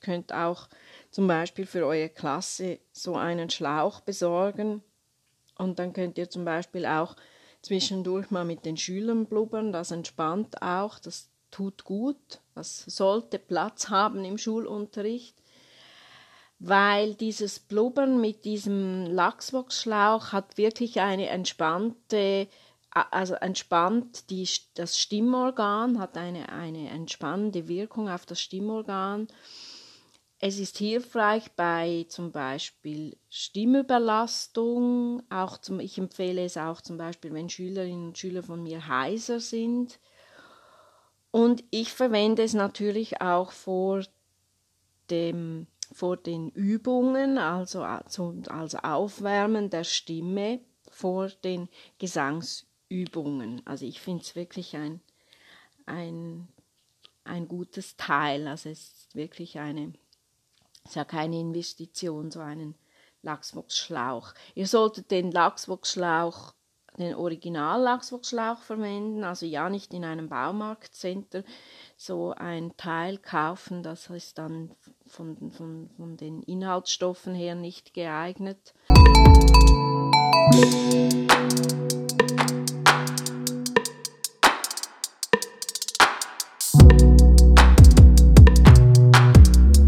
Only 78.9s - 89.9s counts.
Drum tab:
CC |------------------------------------------------|x-----------------------------------------------|------------------------------------------------|------------------------------------------------|
HH |x-----x-----x-x-x-x-x-x-------------------------|x-----x-----x-----x-----x-----x-x-x-x-----x-----|x-----x-----x-----x-----x-----x--x--x-----x-----|x-----x-----x-----x-----x-----x-x-x-x-----x-----|
CP |------------------------------------------------|------------------------x-----------------------|---------x--------------x-----------------------|------------------------x-----------------------|
SD |---r--------------------------------------------|---r--------------------------------------------|---r--------------------------------------------|---r--------------------------------------------|
BD |o--------o--------------------------------------|------------------------------------------------|------------------------------------------------|------------------------------------------------|

CC |------------------------------------------------|------------------------------------------------|------------------------------------------------|
HH |x-----x-----x-x-x-x-x-x-x-----x-----x-----o-----|x-----x-----x-----x-----x-----x-x-x-x-----x-----|x-----x-----x-----x-----x-----x--x--x-----x-----|
CP |------------------------x-----------------------|------------------------x-----------------------|---------x--------------x-----------------------|
SD |---r--------------------------------------------|---r--------------------------------------------|---r--------------------------------------------|
BD |------------------------------------------------|o-----------------------------o-----o-----------|o--------o--------------------o-----------------|